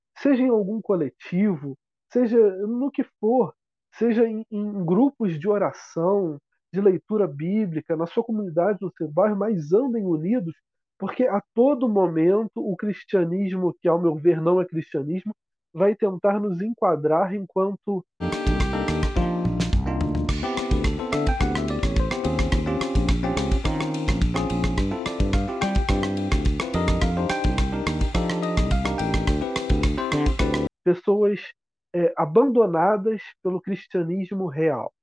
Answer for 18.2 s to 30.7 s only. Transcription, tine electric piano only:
18.20 18.60 A#3 medium
18.20 18.60 D4 medium
18.20 18.60 D#4 medium
18.20 18.61 A4 medium
18.73 19.06 A#3 medium
18.73 19.06 D4 medium
18.73 19.06 D#4 medium
18.73 19.06 A4 medium
19.16 19.70 A#3 medium
19.16 19.70 D4 medium
19.16 19.70 D#4 medium
19.16 19.71 F4 medium
19.86 20.28 A#3 medium
19.86 20.28 D4 medium
19.86 20.29 D#4 medium
19.86 20.29 F4 medium
20.43 20.86 B3 medium
20.43 20.86 C4 medium
20.43 20.86 E4 medium
20.43 20.86 G4 loud
20.73 20.86 B4 medium
20.85 20.98 A4 medium
20.98 21.31 B3 medium
20.98 21.32 C4 medium
20.98 21.31 E4 medium
20.98 21.32 A4 medium
20.98 21.13 C5 medium
21.12 21.27 E5 medium
21.29 21.41 G5 medium
21.40 21.95 B3 medium
21.40 21.95 C4 medium
21.40 21.95 E4 medium
21.40 21.95 G4 medium
21.40 21.55 F#5 medium
21.58 21.70 E5 medium
21.70 21.84 D5 medium
21.84 21.97 C#5 medium
22.00 22.79 C5 medium
22.11 22.25 B3 medium
22.11 22.23 C4 medium
22.11 22.25 E4 medium
22.11 22.25 G4 medium
22.24 22.59 C4 medium
22.24 22.58 C#4 medium
22.24 22.58 F4 medium
22.24 22.59 G#4 medium
22.66 23.10 C4 medium
22.66 23.10 C#4 medium
22.66 23.10 F4 medium
22.66 23.11 G4 medium
23.23 23.56 C4 medium
23.23 23.56 C#4 medium
23.23 23.56 F4 medium
23.23 23.56 G4 medium
23.64 24.19 C4 medium
23.64 24.19 C#4 medium
23.64 24.20 F4 medium
23.64 24.20 A#4 medium
24.34 24.77 C4 medium
24.34 24.77 C#4 medium
24.34 24.77 F4 medium
24.34 24.77 G#4 medium
24.91 25.35 C4 medium
24.91 25.35 E4 medium
24.91 25.35 F4 medium
24.91 25.35 A4 medium
25.06 25.33 D5 medium
25.34 25.61 F5 medium
25.48 25.81 C4 medium
25.48 25.81 E4 medium
25.48 25.81 F4 medium
25.48 25.81 G4 medium
25.61 26.42 G5 medium
25.89 26.44 C4 medium
25.89 26.44 E4 medium
25.89 26.44 F4 medium
25.89 26.45 G4 medium
26.61 26.74 C4 medium
26.61 26.75 E4 medium
26.61 26.75 F4 medium
26.61 26.75 B4 medium
26.74 27.08 D4 medium
26.74 27.08 D#4 medium
26.74 27.09 G4 medium
26.74 27.09 A#4 medium
26.74 27.02 D#5 medium
27.02 27.29 F5 medium
27.17 27.60 D4 medium
27.17 27.60 D#4 medium
27.17 27.60 G4 medium
27.17 27.60 C5 medium
27.30 28.10 G5 loud
27.73 28.05 D4 medium
27.73 28.06 D#4 medium
27.73 28.06 G4 medium
27.73 28.06 A#4 medium
28.14 28.69 D4 medium
28.14 28.69 D#4 medium
28.14 28.69 G4 medium
28.14 28.69 A4 medium
28.42 28.70 D#5 medium
28.72 28.99 F5 medium
28.85 29.27 D4 medium
28.85 29.27 D#4 medium
28.85 29.27 G4 medium
28.85 29.27 A#4 medium
28.98 29.79 G5 medium
29.41 29.84 C4 medium
29.41 29.85 E4 medium
29.41 29.85 G4 medium
29.41 29.85 B4 medium
29.98 30.30 C4 medium
29.98 30.30 E4 medium
29.98 30.30 G4 medium
29.98 30.30 C5 medium
30.39 30.67 C4 medium
30.39 30.67 E4 medium
30.39 30.67 G4 medium
30.39 30.67 B4 medium

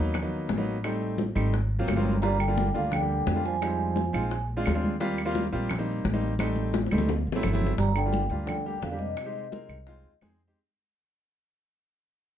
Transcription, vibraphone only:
2.22 2.39 A#5 loud
2.40 2.73 G5 medium
2.76 2.84 F5 medium
2.93 3.41 G5 loud
3.46 4.45 G#5 medium
7.80 7.95 A#5 loud
7.97 8.29 G5 medium
8.47 8.80 G5 medium
8.82 9.00 F5 medium
8.99 10.17 D#5 medium

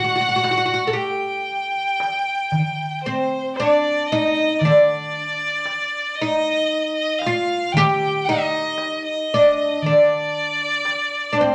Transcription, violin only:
0.00 0.98 F#5 medium
0.97 3.03 G5 medium
3.03 3.53 C5 medium
3.56 4.08 D5 medium
4.06 4.60 D#5 medium
4.59 6.17 D5 medium
6.15 6.93 D#5 medium
6.94 7.20 D#5 medium
7.19 7.74 F5 medium
7.72 8.27 G5 medium
8.25 9.04 D#5 medium
9.04 9.84 D#5 medium
9.82 11.38 D5 medium
11.37 11.55 C5 medium

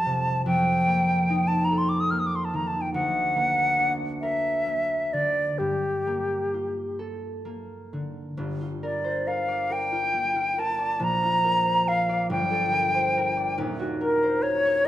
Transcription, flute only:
0.00 0.45 A5 medium
0.47 1.49 G5 medium
1.48 1.66 A5 medium
1.65 1.79 A#5 medium
1.78 1.91 C6 medium
1.89 2.02 D6 medium
2.00 2.12 D#6 medium
2.11 2.21 F6 medium
2.19 2.28 D#6 medium
2.27 2.37 D6 medium
2.35 2.46 C6 medium
2.45 2.57 A5 medium
2.56 2.69 A#5 medium
2.67 2.83 A5 medium
2.81 2.93 G5 medium
2.94 3.93 F#5 medium
4.21 5.15 E5 medium
5.13 5.60 D5 medium
5.58 6.99 G4 medium
8.83 9.29 D5 medium
9.27 9.74 F5 medium
9.72 10.61 G5 medium
10.59 11.05 A5 medium
11.04 11.89 A#5 loud
11.88 12.31 F5 medium
12.31 13.56 G5 medium
14.01 14.44 A#4 medium
14.42 14.87 C#5 medium

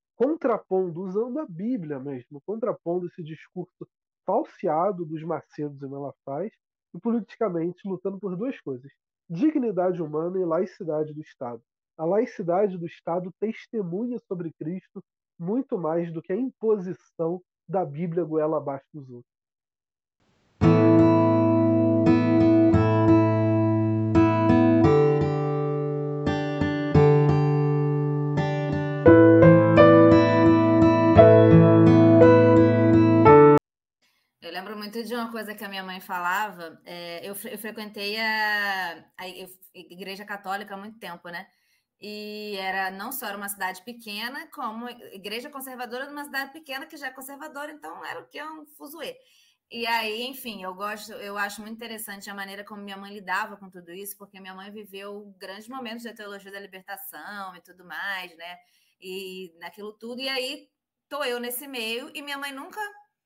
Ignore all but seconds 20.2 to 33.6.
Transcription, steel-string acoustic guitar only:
20.61 22.71 A2 soft
20.61 22.69 E3 soft
20.61 22.04 B3 soft
20.61 20.98 E4 soft
20.99 22.04 E4 soft
22.06 22.39 B3 soft
22.06 22.73 E4 soft
22.40 22.70 B3 soft
22.73 24.84 A2 soft
22.73 23.07 E4 soft
23.08 24.14 E4 soft
24.15 24.48 B3 soft
24.15 24.84 E4 soft
24.49 24.80 B3 soft
24.84 26.93 D3 soft
24.84 25.21 G4 soft
25.21 26.26 G4 soft
26.26 26.60 D4 soft
26.26 26.92 G4 soft
26.61 26.91 D4 soft
26.94 29.06 D3 medium
26.94 27.28 G4 soft
27.29 28.35 G4 soft
28.37 28.71 D4 soft
28.37 29.03 G4 soft
28.72 29.02 D4 soft
29.06 31.14 A2 medium
29.42 31.13 E3 soft
29.76 31.12 B3 soft
30.11 30.45 E4 soft
30.46 30.80 E4 soft
30.82 32.21 E4 soft
31.15 33.26 A2 medium
31.51 33.22 E3 soft
31.86 33.23 B3 soft
32.22 32.55 E4 soft
32.56 32.92 E4 soft
32.93 33.28 E4 soft
33.26 33.58 D3 medium

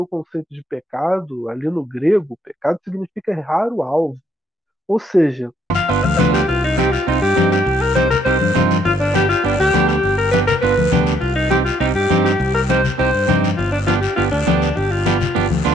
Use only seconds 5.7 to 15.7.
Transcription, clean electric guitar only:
5.89 6.00 B3 medium
5.89 6.00 D4 medium
5.89 6.00 F4 medium
6.19 6.40 B3 medium
6.19 6.40 D4 medium
6.19 6.40 F4 medium
6.78 6.88 C4 medium
6.78 6.89 D#4 medium
6.78 6.89 G4 medium
7.07 7.18 C4 medium
7.07 7.18 D#4 soft
7.07 7.18 F4 medium
7.36 7.58 C4 medium
7.36 7.58 D#4 medium
7.36 7.58 G4 medium
7.96 8.07 C4 medium
7.96 8.07 D#4 soft
7.96 8.07 G4 medium
8.25 8.36 C4 medium
8.25 8.37 D#4 medium
8.25 8.37 G4 medium
8.54 8.76 C4 medium
8.54 8.76 D#4 medium
8.54 8.76 F4 medium
9.14 9.25 B3 medium
9.14 9.25 D4 medium
9.14 9.25 G4 medium
9.43 9.55 B3 medium
9.43 9.55 D4 soft
9.43 9.55 G4 medium
9.73 9.95 B3 medium
9.73 9.95 D4 medium
9.73 9.95 G4 medium
10.33 10.44 B3 medium
10.33 10.44 D4 medium
10.33 10.44 G4 medium
10.62 10.73 B3 medium
10.62 10.73 D4 soft
10.62 10.73 F4 medium
10.92 11.13 B3 medium
10.92 11.13 D4 medium
10.92 11.13 G4 medium
11.51 11.62 C4 medium
11.51 11.62 D#4 medium
11.51 11.62 G4 medium
11.80 11.91 C4 medium
11.80 11.91 D#4 medium
11.80 11.91 G4 medium
12.10 12.31 C4 medium
12.10 12.31 D#4 medium
12.10 12.31 G4 medium
12.69 12.80 C4 medium
12.69 12.80 D#4 medium
12.69 12.80 G4 medium
12.98 13.09 C4 medium
12.98 13.09 D#4 soft
12.98 13.10 G4 medium
13.28 13.49 C4 medium
13.28 13.49 D#4 medium
13.28 13.50 G4 medium
13.87 13.98 B3 medium
13.87 13.98 D4 medium
13.87 13.99 G4 medium
14.17 14.28 B3 medium
14.17 14.28 D4 medium
14.17 14.28 G4 medium
14.47 14.68 B3 medium
14.47 14.68 D4 medium
14.47 14.68 G4 medium
15.06 15.17 B3 medium
15.06 15.17 D4 medium
15.06 15.17 G4 medium
15.35 15.46 B3 medium
15.35 15.46 D4 medium
15.35 15.46 G4 medium
15.65 15.74 B3 medium
15.65 15.74 D4 medium
15.65 15.74 F4 medium

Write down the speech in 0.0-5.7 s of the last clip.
o conceito de pecado ali no grego. Pecado significa errar o alvo. Ou seja,